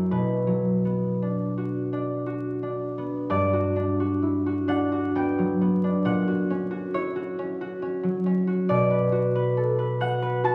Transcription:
0.00 0.14 F#2 soft
0.00 0.46 F#3 soft
0.00 0.14 A#3 soft
0.00 0.15 E4 soft
0.00 0.14 C#5 medium
0.11 3.35 B2 soft
0.11 4.01 B4 soft
0.47 4.37 F#3 soft
0.85 2.97 B3 soft
1.22 1.91 D4 soft
1.58 2.25 F#4 soft
1.93 2.62 D4 soft
2.26 3.52 F#4 soft
2.63 3.75 D4 soft
2.98 5.14 B3 soft
3.30 6.08 G2 medium
3.30 6.08 D5 medium
3.53 3.99 F#4 soft
3.76 4.67 D4 soft
4.00 4.45 F#4 soft
4.22 4.62 E4 soft
4.46 4.91 F#4 soft
4.68 5.83 D4 medium
4.68 6.04 F#5 medium
4.92 6.26 F#4 soft
5.15 5.60 B3 soft
5.15 6.09 G5 medium
5.38 8.02 F#3 soft
5.61 6.09 B3 soft
5.84 6.09 D4 soft
6.05 8.73 A#2 medium
6.05 9.95 F#5 medium
6.28 6.70 F#4 soft
6.50 7.37 C#4 soft
6.71 7.14 F#4 soft
6.94 7.32 E4 soft
6.94 8.74 C#5 medium
7.16 7.60 F#4 soft
7.39 7.81 C#4 medium
7.61 8.46 F#4 medium
7.82 8.25 C#4 soft
8.03 10.54 F#3 soft
8.26 8.73 C#4 soft
8.47 9.11 F#4 soft
8.69 10.54 B2 medium
8.69 10.54 D5 medium
8.90 9.34 B4 soft
9.12 9.99 F#4 soft
9.35 9.77 B4 soft
9.57 9.95 A4 soft
9.79 10.21 B4 soft
10.01 10.43 F#4 medium
10.01 10.54 F#5 medium
10.22 10.54 B4 medium
10.44 10.54 F#4 soft
10.44 10.54 A5 medium

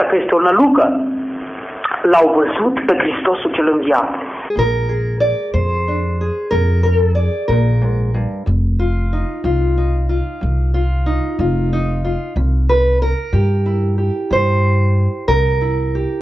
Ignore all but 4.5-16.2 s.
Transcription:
4.50 5.86 G#3 soft
4.56 5.32 A#1 medium
4.56 5.14 A#2 medium
4.56 5.20 A#4 loud
4.89 6.19 G#4 medium
5.20 5.53 D5 medium
5.54 6.29 F2 medium
5.54 6.12 A#2 medium
5.54 6.50 C5 medium
5.88 8.44 D4 soft
6.21 6.82 G#4 soft
6.51 7.27 F2 medium
6.51 7.10 A#2 medium
6.51 6.83 A#4 medium
6.83 6.96 A#4 medium
6.96 7.20 A4 medium
7.15 7.47 D5 loud
7.20 7.81 G#4 medium
7.48 8.24 A#1 medium
7.48 7.82 A#2 medium
7.48 8.46 A#4 medium
7.81 8.14 G#2 medium
8.14 8.46 G2 medium
8.46 9.22 F1 medium
8.46 9.05 F2 medium
8.80 9.44 F4 medium
9.13 9.76 D#4 medium
9.44 10.19 C2 medium
9.44 10.03 F2 medium
9.44 10.08 F4 medium
9.78 11.05 D#4 soft
10.09 10.73 F4 soft
10.41 11.17 C2 medium
10.41 11.00 F2 medium
10.74 11.39 F4 medium
11.06 11.71 D#4 medium
11.39 12.14 F1 medium
11.39 11.97 F2 medium
11.39 12.03 F4 medium
11.73 12.33 D#4 medium
12.05 12.33 F4 medium
12.36 13.11 C2 medium
12.36 12.95 C3 medium
12.69 13.01 B4 medium
13.02 14.31 A#4 medium
13.32 14.08 G2 medium
13.32 13.91 C3 medium
13.32 13.97 G4 soft
13.66 15.60 E4 soft
13.98 15.93 G4 soft
14.30 15.06 G2 medium
14.30 14.89 C3 medium
14.30 15.28 C5 loud
15.28 16.03 C2 medium
15.28 15.87 C3 medium
15.28 16.21 A#4 loud
15.61 16.21 E4 soft
15.95 16.21 G4 soft

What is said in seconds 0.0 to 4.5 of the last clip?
că este o nălucă. L-au văzut pe Hristosul cel înviat.